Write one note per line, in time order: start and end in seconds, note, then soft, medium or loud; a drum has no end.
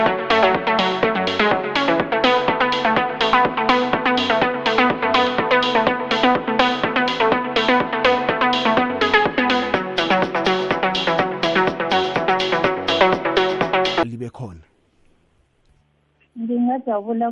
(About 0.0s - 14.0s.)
0.06 0.10 F#3 loud
0.06 kick loud
0.18 0.28 F#1 medium
0.30 0.41 F#2 loud
0.30 0.37 A3 loud
0.30 open hi-hat loud
0.43 0.53 F#1 medium
0.43 0.47 F#3 loud
0.55 kick loud
0.67 0.77 F#1 medium
0.67 0.73 A3 loud
0.79 0.89 F#1 medium
0.79 0.83 F#3 loud
0.79 open hi-hat loud
0.91 1.01 F#1 medium
1.03 1.10 A3 loud
1.03 kick loud
1.15 1.25 F#2 medium
1.15 1.19 F#3 medium
1.27 1.38 F#2 medium
1.27 open hi-hat loud
1.39 1.49 E1 medium
1.39 1.49 G#3 loud
1.39 open hi-hat medium
1.51 1.55 F#3 medium
1.51 kick loud
1.64 1.74 F#1 medium
1.75 1.86 F#1 loud
1.75 1.82 C#4 medium
1.75 open hi-hat loud
1.88 1.98 F#1 medium
1.88 1.97 E3 medium
2.00 kick loud
2.12 2.22 F#1 medium
2.12 2.16 A3 medium
2.24 2.34 F#1 medium
2.24 2.28 B3 loud
2.24 open hi-hat loud
2.36 2.46 F#1 medium
2.48 2.52 A3 medium
2.48 kick loud
2.60 2.70 F#1 medium
2.60 2.64 B3 medium
2.72 2.83 F#1 loud
2.72 open hi-hat loud
2.85 2.95 F#1 medium
2.85 2.88 A3 medium
2.96 3.00 B3 loud
2.96 kick loud
3.09 3.19 G#1 medium
3.21 3.31 A1 loud
3.21 3.25 A3 medium
3.21 open hi-hat loud
3.33 3.43 A1 medium
3.33 3.37 B3 loud
3.45 kick loud
3.57 3.67 F#1 medium
3.57 3.61 A3 medium
3.69 3.79 F#1 loud
3.69 3.73 B3 loud
3.69 open hi-hat loud
3.81 3.91 F#1 medium
3.93 3.97 A3 medium
3.93 kick loud
4.05 4.16 F#1 medium
4.05 4.09 B3 loud
4.17 4.28 F#2 loud
4.17 open hi-hat medium
4.30 4.40 F#1 medium
4.30 4.34 A3 medium
4.41 4.46 B3 loud
4.41 kick loud
4.54 4.64 F#1 medium
4.66 4.76 F#1 loud
4.66 4.70 A3 medium
4.66 open hi-hat loud
4.78 4.88 F#1 medium
4.78 4.82 B3 loud
4.90 kick loud
5.02 5.12 F#2 medium
5.02 5.06 A3 medium
5.14 5.25 F#2 loud
5.14 5.18 B3 loud
5.14 open hi-hat loud
5.27 5.37 E1 medium
5.27 open hi-hat medium
5.38 5.42 A3 medium
5.38 kick loud
5.51 5.61 F#1 medium
5.51 5.55 B3 loud
5.63 5.73 F#1 loud
5.63 open hi-hat loud
5.75 5.85 F#1 medium
5.75 5.79 A3 medium
5.87 5.91 B3 loud
5.87 kick loud
5.99 6.09 F#1 medium
6.11 6.21 F#1 loud
6.11 6.15 A3 medium
6.11 open hi-hat loud
6.23 6.33 F#1 medium
6.23 6.27 B3 loud
6.35 kick loud
6.47 6.58 F#1 medium
6.47 6.51 A3 medium
6.59 6.70 F#1 loud
6.59 6.63 B3 loud
6.59 open hi-hat loud
6.72 6.82 F#1 loud
6.83 6.88 A3 medium
6.83 kick loud
6.96 7.06 G#1 medium
6.96 7.00 B3 loud
7.08 7.18 A1 loud
7.08 open hi-hat medium
7.20 7.30 A1 medium
7.20 7.24 A3 medium
7.32 7.36 B3 medium
7.32 kick loud
7.44 7.54 F#1 medium
7.56 7.67 F#1 loud
7.56 7.60 A3 medium
7.56 open hi-hat medium
7.68 7.78 F#1 medium
7.68 7.72 B3 loud
7.80 kick loud
7.93 8.03 F#1 medium
7.93 7.96 A3 medium
8.04 8.15 F#2 loud
8.04 8.09 B3 loud
8.04 open hi-hat loud
8.17 8.27 F#1 medium
8.29 8.33 A3 medium
8.29 kick loud
8.41 8.51 F#1 medium
8.41 8.45 B3 medium
8.53 8.63 F#1 medium
8.53 open hi-hat loud
8.65 8.75 F#1 medium
8.65 8.69 A3 medium
8.77 8.81 B3 loud
8.77 kick loud
8.89 8.99 F#2 medium
9.01 9.12 F#2 loud
9.01 9.08 G#4 medium
9.01 open hi-hat medium
9.14 9.24 E1 medium
9.14 9.23 G#4 medium
9.14 open hi-hat medium
9.25 kick loud
9.38 9.48 C#2 medium
9.38 9.44 B3 loud
9.50 9.60 C#2 loud
9.50 9.60 B3 medium
9.50 open hi-hat loud
9.62 9.72 C#2 medium
9.74 9.78 F#3 loud
9.74 kick loud
9.74 shaker medium
9.86 9.96 F#1 medium
9.98 10.09 F#1 medium
9.98 10.02 E3 medium
9.98 open hi-hat loud
9.98 shaker medium
10.10 10.20 F#1 medium
10.10 10.14 F#3 medium
10.10 shaker soft
10.22 kick loud
10.22 shaker medium
10.35 10.45 F#1 medium
10.35 10.38 E3 medium
10.35 shaker soft
10.45 10.57 F#1 medium
10.45 10.50 F#3 loud
10.45 open hi-hat loud
10.45 shaker loud
10.59 10.69 F#1 medium
10.59 shaker soft
10.70 10.75 E3 medium
10.70 kick loud
10.70 shaker medium
10.83 10.93 G#1 medium
10.83 10.87 F#3 loud
10.95 11.05 A1 loud
10.95 open hi-hat loud
10.95 shaker medium
11.07 11.17 A1 medium
11.07 11.11 E3 medium
11.07 shaker soft
11.19 11.23 F#3 medium
11.19 kick loud
11.19 shaker medium
11.31 11.41 F#1 medium
11.43 11.54 F#1 loud
11.43 11.47 E3 medium
11.43 open hi-hat loud
11.43 shaker medium
11.55 11.66 F#1 medium
11.55 11.59 F#3 medium
11.55 shaker soft
11.67 kick loud
11.67 shaker medium
11.80 11.90 F#1 medium
11.80 11.84 E3 medium
11.91 12.02 F#2 loud
11.91 11.96 F#3 loud
11.91 open hi-hat loud
11.91 shaker loud
12.04 12.14 F#1 medium
12.04 shaker soft
12.15 12.20 E3 medium
12.15 kick loud
12.15 shaker medium
12.28 12.38 F#1 medium
12.28 12.32 F#3 loud
12.28 shaker soft
12.40 12.50 F#1 loud
12.40 open hi-hat loud
12.40 shaker loud
12.52 12.62 F#1 medium
12.52 12.56 E3 medium
12.52 shaker soft
12.64 12.68 F#3 loud
12.64 kick loud
12.64 shaker medium
12.77 12.87 F#2 medium
12.88 12.99 F#2 loud
12.88 12.92 E3 medium
12.88 open hi-hat loud
12.88 shaker medium
13.01 13.11 E1 medium
13.01 13.05 F#3 loud
13.01 open hi-hat medium
13.01 shaker soft
13.13 kick loud
13.13 shaker medium
13.25 13.35 F#1 medium
13.25 13.29 E3 medium
13.37 13.47 F#1 loud
13.37 13.41 F#3 loud
13.37 open hi-hat loud
13.37 shaker loud
13.49 13.59 F#1 medium
13.49 shaker soft
13.61 13.65 E3 medium
13.61 kick loud
13.61 shaker medium
13.73 13.83 F#1 medium
13.73 13.77 F#3 loud
13.85 13.96 F#1 loud
13.85 open hi-hat loud
13.85 shaker loud
13.97 14.03 F#1 medium
13.97 14.01 E3 medium
13.97 shaker soft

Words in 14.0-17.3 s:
libe khona? Ngingajabula